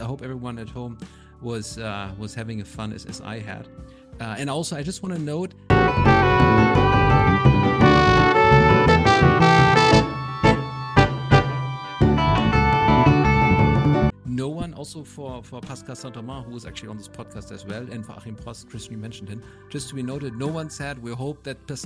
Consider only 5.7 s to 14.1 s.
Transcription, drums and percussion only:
5.70 high conga loud
5.70 low conga medium
5.97 low conga medium
6.05 high conga medium
6.31 low conga medium
6.40 high conga medium
6.50 low conga soft
6.58 low conga medium
6.75 high conga medium
6.75 low conga soft
6.93 low conga medium
7.10 high conga medium
7.19 low conga medium
7.38 low conga soft
7.45 high conga loud
7.54 low conga medium
7.63 low conga soft
7.72 low conga soft
7.81 high conga loud
7.81 low conga loud
8.08 low conga medium
8.17 high conga medium
8.44 low conga medium
8.52 high conga medium
8.52 low conga soft
8.61 low conga soft
8.70 low conga loud
8.88 high conga medium
8.88 low conga soft
9.05 low conga medium
9.23 high conga loud
9.31 low conga medium
9.49 low conga soft
9.58 high conga loud
9.66 low conga medium
9.77 low conga soft
9.85 low conga soft
9.92 high conga loud
10.45 high conga medium
10.97 high conga medium
11.32 high conga loud
12.01 high conga medium
12.01 low conga medium
12.29 low conga medium
12.38 high conga medium
12.55 low conga medium
12.64 low conga soft
12.73 high conga medium
12.82 low conga medium
13.08 high conga medium
13.08 low conga medium
13.34 low conga medium
13.41 high conga medium
13.59 low conga medium
13.75 high conga medium
13.75 low conga soft
13.85 low conga medium

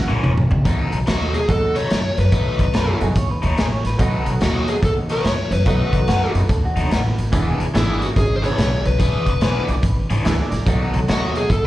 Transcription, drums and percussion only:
0.23 mid tom medium
0.37 mid tom loud
0.51 floor tom medium
0.65 kick loud
0.65 closed hi-hat medium
0.92 closed hi-hat medium
1.07 snare loud
1.07 closed hi-hat medium
1.34 closed hi-hat medium
1.48 kick loud
1.48 closed hi-hat medium
1.76 closed hi-hat medium
1.90 snare loud
1.90 closed hi-hat medium
2.17 snare soft
2.17 closed hi-hat medium
2.32 kick loud
2.32 closed hi-hat medium
2.59 kick medium
2.59 closed hi-hat medium
2.74 snare loud
2.74 closed hi-hat medium
3.01 closed hi-hat medium
3.15 kick loud
3.15 closed hi-hat medium
3.43 closed hi-hat medium
3.57 snare loud
3.57 closed hi-hat medium
3.85 snare soft
3.85 closed hi-hat medium
3.99 kick loud
3.99 closed hi-hat medium
4.26 closed hi-hat medium
4.41 snare loud
4.41 closed hi-hat medium
4.68 closed hi-hat medium
4.83 kick loud
4.83 closed hi-hat medium
5.09 closed hi-hat medium
5.25 snare medium
5.25 closed hi-hat medium
5.51 snare soft
5.51 closed hi-hat medium
5.66 kick loud
5.66 closed hi-hat medium
5.93 kick medium
5.93 closed hi-hat medium
6.08 snare medium
6.08 closed hi-hat medium
6.35 closed hi-hat medium
6.49 kick loud
6.49 closed hi-hat medium
6.77 closed hi-hat medium
6.91 snare loud
6.91 closed hi-hat medium
7.18 closed hi-hat medium
7.33 kick loud
7.33 closed hi-hat medium
7.60 closed hi-hat medium
7.75 snare loud
7.75 closed hi-hat medium
8.02 closed hi-hat medium
8.16 kick loud
8.16 closed hi-hat medium
8.44 closed hi-hat medium
8.58 snare loud
8.58 closed hi-hat medium
8.85 closed hi-hat medium
9.00 kick loud
9.00 closed hi-hat medium
9.26 kick medium
9.26 closed hi-hat medium
9.41 snare medium
9.41 closed hi-hat medium
9.68 closed hi-hat medium
9.83 kick loud
9.83 closed hi-hat medium
10.10 closed hi-hat medium
10.25 snare loud
10.25 closed hi-hat medium
10.52 snare soft
10.52 closed hi-hat medium
10.66 kick loud
10.66 closed hi-hat medium
10.94 closed hi-hat medium
11.08 snare loud
11.08 closed hi-hat medium
11.35 closed hi-hat medium
11.50 kick loud
11.50 closed hi-hat medium

